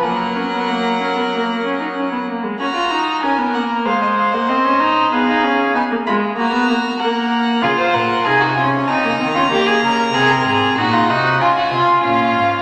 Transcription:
<<
  \new Staff \with { instrumentName = "Violin" } { \time 4/4 \key fis \major \tempo 4 = 95 fis''2.~ fis''8 r8 | ais''4 gis''8 fis''8 eis''16 dis''16 eis''16 fis''16 dis''4 | eis''4 gis''8 b''8 ais''4 fis''4 | eis''8 fis''8 gis''4 ais''2~ |
ais''4 fis''4 gis''4 eis''4 | }
  \new Staff \with { instrumentName = "Violin" } { \time 4/4 \key fis \major ais'2.~ ais'8 r8 | fis'4 ais'4 bis'2 | gis'4 dis'8 eis'8 fis'4 ais'4 | gis'16 bis'16 ais'8 gis'16 fis'16 eis'8 dis'8. eis'16 g'16 gis'16 ais'8 |
gis'16 ais'16 gis'8 fis'16 eis'16 dis'8 eis'16 fis'16 eis'8 eis'4 | }
  \new Staff \with { instrumentName = "Viola" } { \time 4/4 \key fis \major ais8 cis'16 b16 ais8 cis'16 b16 ais8 cis'16 dis'16 cis'16 b16 ais16 gis16 | cis'16 eis'16 dis'8 cis'16 b16 ais8 gis8. ais16 bis16 cis'16 dis'8 | b16 dis'16 cis'8 b16 ais16 gis8 ais16 b16 ais8 ais4 | eis'4 dis'8 cis'8 bis16 ais16 bis16 cis'16 ais4 |
bis4 dis'8 fis'8 eis'4 cis'4 | }
  \new Staff \with { instrumentName = "Cello" } { \clef bass \time 4/4 \key fis \major fis2.~ fis8 r8 | r1 | r1 | cis8 ais,8 bis,4 cis8 dis8 dis8 cis8 |
bis,8 gis,8 ais,8 bis,8 cis8 bis,8 ais,8 gis,8 | }
>>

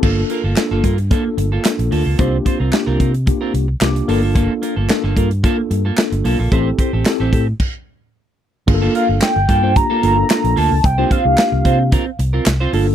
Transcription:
<<
  \new Staff \with { instrumentName = "Soft synth lead" } { \time 4/4 \key g \minor \tempo 4 = 111 r1 | r1 | r1 | r1 |
r8 f''8 g''4 bes''4. a''8 | g''8 f''2 r4. | }
  \new Staff \with { instrumentName = "Clean electric guitar" } { \time 4/4 \key g \minor <bes f' a'>16 r16 <bes f' bes'>16 <bes f' a'>16 r16 <bes f' a'>16 <bes f' bes'>16 r16 <bes f' a'>16 r8 <bes f' a'>16 r8 <bes f' a'>16 <bes f' a'>16 | <c' f' c''>16 r16 <c' f' c''>16 <c' f' bes'>16 r16 <c' f' bes'>16 <c' f' bes'>16 r8 <c' f' bes'>16 r4 <bes f' a'>16 <bes f' a'>16 | <bes f' a'>16 r16 <bes f' bes'>16 <bes f' a'>16 r16 <bes f' a'>16 <bes f' bes'>16 r16 <bes f' a'>16 r8 <bes f' a'>16 r8 <bes f' a'>16 <bes f' a'>16 | <c' g' c''>16 r16 <c' g' c''>16 <c' g' a'>16 r16 <c' g' a'>16 <c' g' a'>16 r2 r16 |
r16 <bes f' a'>16 <bes f' bes'>16 r8. <bes f' a'>16 <bes f' a'>16 r16 <bes f' a'>16 <bes f' a'>16 r8. <bes f' a'>16 r16 | r16 <c' f' c''>16 <c' f' c''>16 r8. <c' f' c''>16 r16 <c' f' bes'>16 r8 <c' f' bes'>16 r16 <c' f' c''>16 <bes f' a'>16 r16 | }
  \new Staff \with { instrumentName = "Tine electric piano" } { \time 4/4 \key g \minor << { r1 | r2. d'''4 | r1 | r1 |
r1 | r1 | } \\ { <bes d' f' a'>8. r16 <bes d' f' a'>8. r16 <bes d' f' a'>8. r16 <bes d' f' a'>8. r16 | <bes d' f' g'>8. r16 <bes d' f' g'>8. r16 <bes d' f' g'>8. r16 <bes d' f' g'>8 <bes d' f' a'>8~ | <bes d' f' a'>8. r16 <bes d' f' a'>8. r16 <bes d' f' a'>8. r16 <bes d' f' a'>8. r16 | <c' e' g' a'>8. r16 <c' e' g' a'>8. r2 r16 |
<bes d' f' aes' a'>4~ <bes d' f' aes' a'>16 r8 <bes d' f' c''>16 <d' f' g'>16 r16 <bes d' f' a'>16 <bes d' f' a'>16 <bes d' f' a'>8. r16 | r16 <bes d' f' g'>16 r16 <bes d' e' f' g'>4. r4 r16 <bes d' f' a'>8 | } >> }
  \new Staff \with { instrumentName = "Fingered electric bass" } { \clef bass \time 4/4 \key g \minor g,,8 r16 g,,16 r16 g,,16 g,8. r16 g,,8 r16 bes,,16 d,16 cis,16 | c,8 r16 c,16 r16 c,16 c8. r16 c,8 c,8 g,,8~ | g,,8 r16 g,,16 r16 g,,16 g,8. r16 g,8 r16 g,,16 b,,16 bes,,16 | a,,8 r16 a,,16 r16 a,,16 a,8 r2 |
g,,8 r16 g,,16 r16 g,,16 g,8. r16 g,,8 r16 bes,,16 d,16 cis,16 | c,8 r16 c,16 r16 c,16 c8. r16 c,8 c,8 g,,8 | }
  \new DrumStaff \with { instrumentName = "Drums" } \drummode { \time 4/4 <cymc bd>8 hh8 <hc hh sn>8 <hh bd>16 hh16 <hh bd>8 hh8 <hc hh sn>16 hh16 hho8 | <hh bd>8 <hh bd>8 <hc hh sn>8 <hh bd>16 hh16 <hh bd>8 hh8 <hc hh sn>16 hh16 hho8 | <hh bd>8 hh8 <hc hh sn>8 <hh bd>16 hh16 <hh bd>8 hh8 <hc hh sn>16 hh16 hho8 | <hh bd>8 <hh bd>8 <hc hh sn>8 <hh bd>8 <cymc bd>4 r4 |
<cymc bd>8 hh8 <hc hh sn>8 <hh bd>8 <hh bd>8 hh8 <hc hh sn>16 hh16 hho8 | <hh bd>8 <hh bd>8 <hc hh sn>8 <hh bd>8 <hh bd>8 hh8 <hc hh sn>8 hho8 | }
>>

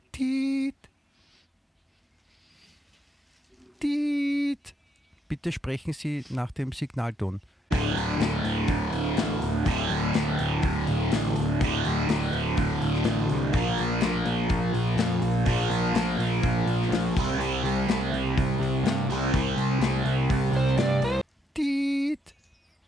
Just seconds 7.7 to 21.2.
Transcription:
<<
  \new Staff \with { instrumentName = "Electric slide guitar" } { \time 4/4 \key d \minor \tempo 4 = 124 r1 | r1 | r1 | r1 |
r1 | r1 | r2 r8 c''8 d''8 c''8 | }
  \new Staff \with { instrumentName = "Overdriven electric guitar" } { \clef bass \time 4/4 \key d \minor <d, a, d>1 | <d, a, d>1 | <d, a, d>1 | <bes, f bes>1 |
<bes, f bes>2.~ <bes, f bes>8 <c g c'>8~ | <c g c'>2.~ <c g c'>8 <c g c'>8~ | <c g c'>2.~ <c g c'>8 r8 | }
  \new Staff \with { instrumentName = "Picked electric bass" } { \clef bass \time 4/4 \key d \minor d,,8 d,,8 d,,8 d,,8 d,,8 d,,8 a,,8 d,,8 | d,,8 d,,8 d,,8 d,,8 d,,8 d,,8 a,,8 d,,8 | d,,8 d,,8 d,,8 d,,8 d,,8 d,,8 a,,8 c,8 | bes,,8 bes,,8 bes,,8 bes,,8 bes,,8 bes,,8 f,8 bes,,8 |
bes,,8 bes,,8 bes,,8 bes,,8 bes,,8 bes,,8 bes,,8 c,8 | c,8 c,8 c,8 c,8 c,8 c,8 g,8 c,8 | c,8 c,8 c,8 c,8 c,8 c,8 g,8 c,8 | }
  \new DrumStaff \with { instrumentName = "Drums" } \drummode { \time 4/4 <hho bd>8 hho8 <hho sn>8 hho8 <hho bd>8 hho8 <hho sn>8 hho8 | <hho bd>8 hho8 <hho sn>8 hho8 <hho bd>8 hho8 <hho sn>8 hho8 | <hho bd>8 hho8 <hho sn>8 hho8 <hho bd>8 hho16 sn16 <hho sn>8 hho8 | <hho bd>8 hho8 <hho sn>8 hho8 <hho bd>8 hho8 <hho sn>8 hho8 |
<hho bd>8 hho8 <hho sn>8 hho8 <hho bd>8 hho16 sn16 <hho sn>8 <hho bd>8 | hho8 hho8 <hho sn>8 hho8 <hho bd>8 hho8 <hho sn>8 hho8 | <hho bd>8 hho8 <hho sn>8 hho8 <hho bd>8 hho16 sn16 <hho sn>8 hho8 | }
>>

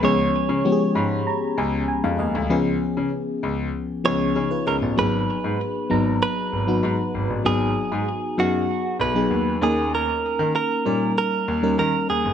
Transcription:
<<
  \new Staff \with { instrumentName = "Clean electric guitar" } { \time 4/4 \key gis \minor \tempo 4 = 97 cis''2. r4 | r2 r8 cis''4 ais'8 | b'2 b'2 | gis'4. fis'4 b'4 gis'8 |
ais'4 ais'4 ais'4 ais'8 gis'8 | }
  \new Staff \with { instrumentName = "FM electric piano" } { \time 4/4 \key gis \minor << { r4. b''8 ais''8 gis''8 gis''16 eis''16 dis''8 | r2. <dis' gis'>16 <eis' b'>16 <gis' cis''>16 <b eis'>16~ | <b eis'>16 r2. r8. | r1 |
r1 | } \\ { <eis gis b cis' gis'>8. r16 <eis gis b cis' g' gis'>4~ <eis gis b cis' g' gis'>16 r4. r16 | <eis b cis' gis'>4~ <eis b cis' gis'>16 r4 r16 <eis b cis' gis'>4 r8 | <fis ais b dis' gis'>4 r8 <fis b dis' ais''>8. r8 <fis b dis' fis'>8. r8 | <fis b dis' gis'>4 r8 <fis b dis' gis'>8. r8 <fis b dis' gis'>8. <ais cis' dis' ais'>8~ |
<ais cis' dis' ais'>4 r8 <g cis' dis' ais'>8. r8 <g cis' dis' ais'>8. r8 | } >> }
  \new Staff \with { instrumentName = "Grand piano" } { \clef bass \time 4/4 \key gis \minor cis,8 r16 cis16 r8 gis,8 r8 cis,8 r16 eis,16 dis,16 d,16 | cis,8 r16 cis16 r8 cis,8 r8 cis,8 cis16 r16 cis,16 a,,16 | gis,,8 r16 gis,16 r8 gis,,8 r8 gis,,8 gis,16 r16 gis,,16 a,,16 | gis,,8 r16 gis,16 r8 fis,8 r8 b,,8 dis,8 dis,8~ |
dis,8 r16 dis16 r8 ais,8 r8 dis,8 dis16 r16 dis,16 g,,16 | }
>>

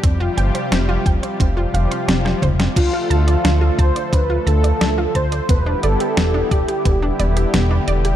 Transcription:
<<
  \new Staff \with { instrumentName = "Supersaw synth" } { \time 4/4 \key d \dorian \tempo 4 = 88 r1 | f'4. c''8 b'8 a'4 c''8 | b'8 a'4 g'4 r4. | }
  \new Staff \with { instrumentName = "Synth arpeggio sound" } { \time 4/4 \key d \dorian c'16 f'16 g''16 c''16 c'16 f'16 g''16 c''16 c'16 f'16 f''16 c'''16 c'16 g'16 c''16 c'16 | d'16 f'16 a''16 d''16 d'16 f'16 a''16 d''16 d'16 f'16 a''16 d''16 d'16 f'16 a''16 d''16 | b16 d'16 d''16 g'16 b16 d'16 d''16 g'16 b16 d'16 d''16 g'16 b16 d'16 d''16 g'16 | }
  \new Staff \with { instrumentName = "Analog synth pad" } { \time 4/4 \key d \dorian << { <c g g'>1 | <d a a'>1 | <d b g'>1 | } \\ { <f f'>1~ | <f f'>1 | <g e'>1 | } >> }
  \new Staff \with { instrumentName = "Analog synth bass" } { \clef bass \time 4/4 \key d \dorian f,,8 g,,8 f,,8 f,,8 f,,8 f,,8 f,,8 f,,8 | d,8 d,8 d,8 d,8 d,8 d,8 d,8 d,8 | e,,8 g,,8 e,,8 e,,8 e,,8 e,,8 e,,8 e,,8 | }
  \new DrumStaff \with { instrumentName = "Drums" } \drummode { \time 4/4 <hh bd>8 hh16 hh16 <hh sn>8 <hh bd>16 hh16 <hh bd>8 hh16 hh16 <hh sn>16 sn16 <hh bd toml>16 <hh sn>16 | <cymc hh bd>8 hh16 hh16 <hh sn>8 <hh bd>16 hh16 <hh bd>8 hh16 hh16 <hh sn>8 <hh bd>16 hh16 | <hh bd>8 hh16 hh16 <hh sn>8 <hh bd>16 hh16 <hh bd>8 hh16 hh16 <hh sn>8 hh16 hh16 | }
>>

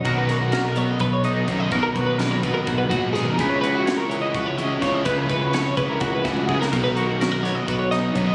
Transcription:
<<
  \new Staff \with { instrumentName = "Clean electric guitar" } { \time 7/8 \key b \major \tempo 4 = 126 fis'16 b'16 ais'16 fis'8 ais'16 cis''16 dis''16 b'16 cis''16 dis''8 cis''16 dis''16 | b'16 ais'16 b'16 b'8 cis''16 b'16 ais'16 fis'16 b'16 fis'8 gis'16 ais'16 | gis'16 cis''16 b'16 fis'8 ais'16 cis''16 dis''16 b'16 cis''16 dis''8 cis''16 dis''16 | b'16 ais'16 b'16 b'8 cis''16 b'16 ais'16 fis'16 b'16 fis'8 gis'16 ais'16 |
fis'16 b'16 ais'16 fis'8 ais'16 cis''16 dis''16 b'16 cis''16 dis''8 cis''16 dis''16 | }
  \new Staff \with { instrumentName = "Clean electric guitar" } { \time 7/8 \key b \major << { ais'8 fis'8 ais'4 fis'8 dis'4 | ais'8 fis'8 ais'2~ ais'8 | b'8 fis'8 cis''4 fis'4. | b'8 fis'8 cis''4 fis'4. |
ais'8 fis'8 ais'4 fis'8 dis'4 | } \\ { b,4. b4. fis,8 | b,4. b8 gis,8 ais,8 b,8 | cis4. e4. cis8 | cis4. e4. cis8 |
b,4. b4. fis,8 | } >> }
  \new Staff \with { instrumentName = "Overdriven electric guitar" } { \time 7/8 \key b \major <b, dis fis b dis'>4 <dis fis b dis'>8 <fis b dis'>4 <fis b dis'>8 <b, dis fis b dis'>8 | <b, dis fis b dis'>4 <dis fis b dis'>8 <fis b dis'>4 <fis b dis'>8 <b, dis fis b dis'>8 | <cis gis cis' e'>4 <cis gis cis' e'>8 <gis cis' e'>4 <gis cis' e'>8 <cis gis cis' e'>8 | <cis gis cis' e'>4 <cis gis cis' e'>8 <gis cis' e'>4 <gis cis' e'>8 <cis gis cis' e'>8 |
<b, dis fis b dis'>4 <dis fis b dis'>8 <fis b dis'>4 <fis b dis'>8 <b, dis fis b dis'>8 | }
  \new Staff \with { instrumentName = "Fingered electric bass" } { \clef bass \time 7/8 \key b \major b,,2 b,,4 b,,8 | b,,8 b,,4 b,16 r16 b,,8 gis,4 | cis,2 cis,4 cis,8 | cis,8 cis,4 cis16 r16 cis,8 cis,4 |
b,,2 b,,4 b,,8 | }
  \new DrumStaff \with { instrumentName = "Drums" } \drummode { \time 7/8 <hh bd>8 <hh sn>8 <hh sn>8 hh8 <hh bd>8 hh8 <hh bd>8 | <hh bd>8 <hh bd>8 <hh sn>8 <hh bd>8 <hh bd>8 <hh bd>8 <hh sn>8 | <hh bd>8 hh8 <hh sn>8 hh8 <hh bd>8 hh8 <hh bd sn>8 | <hh bd>8 <hh bd>8 <hh sn>8 <hh bd>8 <hh bd>8 <hh bd sn>16 tommh16 bd16 sn16 |
<cymc hh bd>8 hh8 <hh sn>8 <hh sn>8 <hh bd>8 <hh sn>8 <hh bd>8 | }
>>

